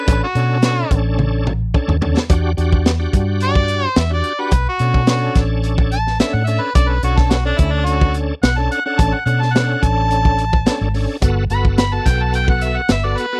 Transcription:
Already playing: C#4 D4 A4 B4
0.08 A1, kick, closed hi-hat
0.24 F#4
0.35 B2 C#4 D4 A4, closed hi-hat
0.62 C#4 D4 F#4 A4, snare, closed hi-hat
0.91 A1, kick, closed hi-hat
1.19 high tom
1.47 mid tom
1.74 C#4 D4 A4, kick
1.88 D#2, mid tom
2.01 C#4 D4 A4, floor tom
2.17 snare
2.29 E2 D4 F#4 G4, kick, closed hi-hat
2.57 E2 D4 F#4 G4, closed hi-hat
2.72 kick
2.86 snare, closed hi-hat
2.99 D4 F#4 G4
3.13 G2, kick, closed hi-hat
3.40 D5, closed hi-hat
3.55 kick
3.68 closed hi-hat
3.87 C5
3.96 E2 E5, snare, closed hi-hat
4.10 D4 F#4 G4 D5
4.24 closed hi-hat
4.39 D4 F#4 G4 B4
4.51 B1, kick, closed hi-hat
4.69 F#4
4.79 B2 C#4 D4 A4, closed hi-hat
4.94 kick
5.07 C#4 D4 F#4 A4, snare, closed hi-hat
5.35 A1, kick, snare, closed hi-hat
5.63 closed hi-hat
5.78 kick
5.92 A5, closed hi-hat
6.07 snare
6.20 C#4 D4 A4 E5, snare, closed hi-hat
6.34 A2 F#5
6.46 C#4 D4 A4 E5, closed hi-hat
6.61 B4
6.75 B1 C#4 D4 A4 D5, kick, closed hi-hat
6.89 B4
7.03 B1 C#4 D4 F#4 A4, closed hi-hat
7.18 A4, kick, snare
7.30 F#4, snare, closed hi-hat
7.45 C#4 D4 A4
7.58 D2 E4, kick, closed hi-hat
7.71 D4
7.85 F#4, closed hi-hat
8.01 kick
8.14 closed hi-hat
8.42 B1 F#5, snare, closed hi-hat
8.57 C#4 D4 A4 A5
8.71 F#5, closed hi-hat
8.85 C#4 D4 A4 F#5
8.99 A1 A5, kick, closed hi-hat
9.14 F#5
9.25 B2 C#4 D4 A4 F#5, closed hi-hat
9.40 A5, snare
9.53 C#4 D4 A4 F#5, snare, closed hi-hat
9.83 A1 A5, kick, closed hi-hat
10.11 closed hi-hat
10.25 kick
10.38 closed hi-hat
10.53 kick
10.66 C#4 D4 A4, snare, closed hi-hat
10.81 G#1
10.94 C#4 D4 A4, open hi-hat
11.21 G1 B3 F#4 A4, kick, closed hi-hat
11.50 G1 B3 F#4 A4 B5, closed hi-hat
11.65 kick
11.78 B5, snare, closed hi-hat
11.92 B3 F#4 A4 A5
12.06 B1 G5, kick, snare, closed hi-hat
12.22 A5
12.34 G5, closed hi-hat
12.48 F#5, kick
12.61 E5, closed hi-hat
12.77 F#5
12.89 G1 E5, snare, closed hi-hat
13.04 B3 F#4 A4 D5
13.18 B4, closed hi-hat
13.32 B3 F#4 A4

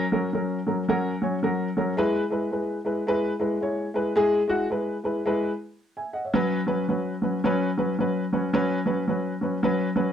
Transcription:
0.12 F#3 C#4 A#4
0.33 F#3 C#4 A#4
0.67 F#3 C#4 A#4 A#5
0.89 F#3 C#4 A#4 F#5
1.22 F#3 C#4 C#5 G#5
1.43 F#3 C#4 A#4 F#5
1.77 F#3 C#4 A#4 C#5
1.97 G#3 E4 B4
2.30 G#3 E4 B4
2.51 G#3 E4 B4
2.85 G#3 E4 B4
3.07 G#3 E4 B4
3.40 G#3 E4 B4
3.61 G#3 E4 C#5
3.94 G#3 E4 B4
4.16 G#3 E4 G#4
4.48 G#3 E4 F#4
4.70 G#3 E4 B4
5.04 G#3 E4 B4
5.26 G#3 E4 B4
5.97 E5 G#5
6.13 D#5 F#5
6.25 C#5 E5
6.34 F#3 C#4 B4
6.67 F#3 C#4 B4
6.89 F#3 C#4 B4
7.22 F#3 C#4 B4
7.44 F#3 C#4 B4
7.77 F#3 C#4 B4
7.99 F#3 C#4 B4
8.32 F#3 C#4 B4
8.53 F#3 C#4 B4
8.86 F#3 C#4 B4
9.08 F#3 C#4 B4
9.41 F#3 C#4 B4
9.63 F#3 C#4 B4
9.96 F#3 C#4 B4

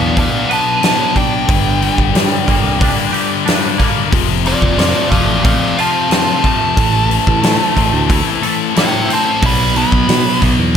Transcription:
Already playing: B2 F#3 B3 D4 D5 F5
0.00 E2
0.14 B2 F#3 B3, kick, open hi-hat
0.19 D5 F5
0.47 B2 F#3 B3 B4, open hi-hat
0.52 F#5 A5
0.82 B2 F#3 B3 F#5 A5, snare, open hi-hat
1.14 B2 F#3 B3 D4 G5, kick, open hi-hat
1.47 G1 G2 D3 G3, kick, open hi-hat
1.81 G2 D3 G3, open hi-hat
1.98 G1, kick
2.14 G2 D3 G3, snare, open hi-hat
2.46 G1 G2 D3 G3 A#3, kick, open hi-hat
2.63 C2
2.80 G2 D3 G3 D4, kick, open hi-hat
3.12 G2 D3 G3 G4, open hi-hat
3.45 G2 D3 G3 D4, snare, open hi-hat
3.78 G2 D3 G3 A#3, kick, open hi-hat
4.10 F1 F2 C3 F3, kick, open hi-hat
4.44 F2 C3 F3 F4 D5, open hi-hat
4.62 F1, kick
4.77 F2 C3 F3 F4 D5, snare, open hi-hat
5.09 F1 F2 C3 F3 A3 D5 F5, kick, open hi-hat
5.27 A1
5.43 F2 C3 F3 C4 D5 F5, kick, open hi-hat
5.78 F2 C3 F3 F4 F5 A5, open hi-hat
6.08 F2 C3 F3 C4, open hi-hat
6.12 F5 A5, snare
6.42 F2 C3 F3 A3, kick, open hi-hat
6.47 A5
6.77 A1 A2 E3 A3, kick, open hi-hat
7.09 A2 E3 A3, open hi-hat
7.27 A1, kick
7.41 A2 E3 A3, snare, open hi-hat
7.75 A1 A2 E3 A3 C4, kick, open hi-hat
7.93 D2
8.08 A2 E3 A3 E4, kick, open hi-hat
8.42 A2 E3 A3 A4, open hi-hat
8.75 A2 E3 A3 E4 E5, snare, open hi-hat
8.80 G5
9.08 A2 E3 A3 C4, open hi-hat
9.13 C5 A5
9.42 B1 B2 F#3 B3 D5 B5, kick, open hi-hat
9.76 B2 F#3 B3 B5, open hi-hat
9.92 B1, kick
10.09 B2 F#3 B3, snare, open hi-hat
10.41 B1 B2 F#3 B3, kick, open hi-hat
10.59 E2

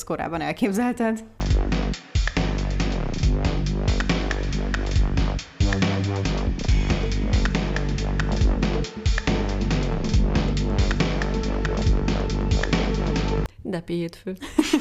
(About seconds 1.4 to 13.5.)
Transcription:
Already playing: G1
1.41 closed hi-hat
1.46 closed hi-hat
1.50 kick, closed hi-hat
1.72 snare, closed hi-hat
1.94 closed hi-hat
2.15 kick, open hi-hat
2.27 finger snap
2.37 G1, snare, closed hi-hat
2.58 closed hi-hat
2.70 closed hi-hat
2.80 snare, closed hi-hat
2.92 closed hi-hat
3.14 closed hi-hat
3.18 closed hi-hat
3.23 G1, kick, closed hi-hat
3.45 kick, snare, closed hi-hat
3.66 closed hi-hat
3.88 kick, open hi-hat
4.00 finger snap
4.09 snare, closed hi-hat
4.31 finger snap, closed hi-hat
4.43 closed hi-hat
4.52 G1, closed hi-hat
4.74 finger snap
4.86 closed hi-hat
4.91 closed hi-hat
4.96 kick, closed hi-hat
5.17 kick, snare, closed hi-hat
5.39 closed hi-hat
5.60 G2, kick, open hi-hat
5.73 finger snap
5.82 snare, closed hi-hat
6.04 closed hi-hat
6.16 closed hi-hat
6.25 G1, snare, closed hi-hat
6.38 closed hi-hat
6.47 kick
6.59 closed hi-hat
6.64 closed hi-hat
6.68 G1 A4, kick, closed hi-hat, crash
6.90 kick, snare, closed hi-hat, high conga
7.03 high bongo
7.12 closed hi-hat
7.23 high conga
7.33 kick, open hi-hat
7.45 finger snap
7.55 snare, closed hi-hat, high bongo, high conga
7.76 finger snap, closed hi-hat
7.89 closed hi-hat, high conga
7.98 G1, closed hi-hat
8.19 finger snap, low conga
8.32 closed hi-hat, high conga
8.36 closed hi-hat
8.41 kick, closed hi-hat
8.62 snare, closed hi-hat, high conga
8.75 high bongo
8.84 closed hi-hat
8.97 high conga
9.06 kick, open hi-hat
9.18 finger snap
9.27 G1, snare, closed hi-hat, high conga
9.40 high bongo
9.49 closed hi-hat
9.61 closed hi-hat, high conga
9.71 snare, closed hi-hat
9.83 closed hi-hat
9.92 low conga
10.04 closed hi-hat, high conga
10.09 closed hi-hat
10.14 G1, kick, closed hi-hat
10.35 kick, snare, closed hi-hat, high conga
10.48 high bongo
10.57 closed hi-hat
10.70 high conga
10.78 kick, open hi-hat
10.91 finger snap
11.00 snare, closed hi-hat, high bongo, high conga
11.22 finger snap, closed hi-hat
11.34 closed hi-hat, high conga
11.43 G1, closed hi-hat
11.65 finger snap, low conga
11.77 closed hi-hat, high conga
11.82 closed hi-hat
11.86 kick, closed hi-hat
12.08 snare, closed hi-hat, high conga
12.20 high bongo
12.30 G1, closed hi-hat
12.42 high conga
12.51 kick, open hi-hat
12.63 finger snap
12.72 snare, closed hi-hat, high conga
12.85 high bongo
12.94 closed hi-hat
13.07 closed hi-hat, high conga
13.16 G1, snare, closed hi-hat
13.28 closed hi-hat
13.38 low conga

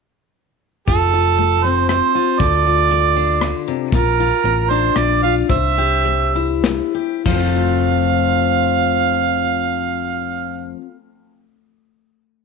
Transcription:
0.87 F1 F3 F4 A4, kick, closed hi-hat
1.14 F4
1.38 A3, closed hi-hat
1.63 C4 C5
1.88 A3 C5, cross-stick, closed hi-hat
2.15 F4
2.39 D2 D3 A4 D5, kick, closed hi-hat
2.67 F4
2.91 A3, closed hi-hat
3.16 D4
3.41 D3, cross-stick, closed hi-hat
3.68 C3
3.92 A#1 A#2 F4 A#4, kick, closed hi-hat
4.20 F4
4.44 A1 A#3, closed hi-hat
4.69 D4 C5
4.96 A#1 A#3 D5, cross-stick, closed hi-hat
5.23 F4 F5
5.49 C2 C3 C5 E5, kick, closed hi-hat
5.78 G4
6.05 G3, closed hi-hat
6.35 E4
6.64 G3, snare, closed hi-hat
6.94 G4
7.25 F1 F3 F5, kick, crash
7.30 A3
7.36 C4
7.40 F4
7.46 A4

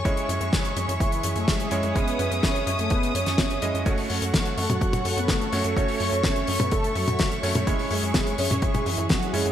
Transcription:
Already playing: C#5 C#6
0.05 F#1 G#3 C#4 E4 G#4 C#5 E5, kick, closed hi-hat
0.17 closed hi-hat
0.29 F#2, closed hi-hat
0.41 F#2, closed hi-hat
0.53 F#1, kick, snare, closed hi-hat
0.65 closed hi-hat
0.76 F#2 G#3 G#4, closed hi-hat
0.88 F#2 E3 E4, closed hi-hat
1.00 F#1 E3 E4, kick, closed hi-hat
1.12 closed hi-hat
1.23 F#2, closed hi-hat
1.36 F#2 A3 A4, closed hi-hat
1.48 F#1 G#3 G#4, kick, snare, closed hi-hat
1.60 closed hi-hat
1.71 F#2 G#3 C#4 E4 C#5, closed hi-hat
1.83 F#2 G#3 G#4, closed hi-hat
1.95 F#1 G#3 B3 C#4 E4 B4 C#5 D#6, kick, closed hi-hat
2.08 closed hi-hat
2.19 F#2, closed hi-hat
2.31 F#2, closed hi-hat
2.43 F#1 C#4 C#5, kick, snare, closed hi-hat
2.55 closed hi-hat
2.67 F#2, closed hi-hat
2.79 F#2 A3 A4, closed hi-hat
2.90 F#1 B3 B4, kick, closed hi-hat
3.03 closed hi-hat
3.15 F#2 C#4 C#5, closed hi-hat
3.26 F#2, snare, closed hi-hat
3.38 F#1, kick, snare, closed hi-hat
3.50 closed hi-hat
3.62 F#2 G#3 C#4 E4 D#5, closed hi-hat
3.74 F#2, closed hi-hat
3.86 F#1 A3 C#4 F#4 A4 C#5 F#5 C#6, kick, closed hi-hat
3.98 open hi-hat
4.10 F#2, open hi-hat
4.22 F#2, closed hi-hat
4.34 F#1, kick, snare, closed hi-hat
4.45 closed hi-hat
4.57 F#2 A3 A4, open hi-hat
4.69 F#2 F#3 F#4, closed hi-hat, high tom
4.81 F#1 F#3 F#4, kick, closed hi-hat
4.93 closed hi-hat, high tom
5.05 F#2, open hi-hat
5.17 F#2 B3 B4, closed hi-hat
5.28 F#1 A3 A4, kick, snare, closed hi-hat
5.41 closed hi-hat
5.53 F#2 A3 C#4 F#4 C#5, open hi-hat
5.64 F#2 A3 A4, closed hi-hat
5.76 F#1 A3 C#4 F#4 C#5 E5, kick, closed hi-hat
5.88 open hi-hat
6.00 F#2, open hi-hat
6.12 F#2, closed hi-hat
6.24 F#1 C#4 C#5, kick, snare, closed hi-hat
6.36 closed hi-hat
6.47 F#2, open hi-hat
6.60 F#2 B3 B4, closed hi-hat, high tom
6.71 F#1 A3 A4, kick, closed hi-hat
6.84 closed hi-hat
6.95 F#2 F#3 F#4, open hi-hat
7.08 F#2, closed hi-hat, high tom
7.19 F#1, kick, snare, closed hi-hat
7.32 closed hi-hat
7.43 F#2 A3 C#4 F#4 C#5, open hi-hat
7.55 F#2, closed hi-hat, high tom
7.67 F#1 G#3 C#4 E4 G#4 C#5, kick, closed hi-hat
7.79 open hi-hat
7.91 F#2 G#3 G#4, open hi-hat
8.03 F#2, closed hi-hat
8.14 F#1, kick, snare, closed hi-hat
8.27 closed hi-hat
8.38 F#2 C#4 C#5, open hi-hat
8.50 F#2, closed hi-hat, high tom
8.62 F#1 G#3 G#4, kick, closed hi-hat
8.74 closed hi-hat, high tom
8.86 F#2 E3 E4, open hi-hat
8.97 F#2, closed hi-hat
9.09 F#1 F#3 F#4, kick, snare, closed hi-hat
9.23 closed hi-hat
9.33 F#2 G#3 C#4 E4 G#4 C#5, open hi-hat
9.45 F#2, closed hi-hat

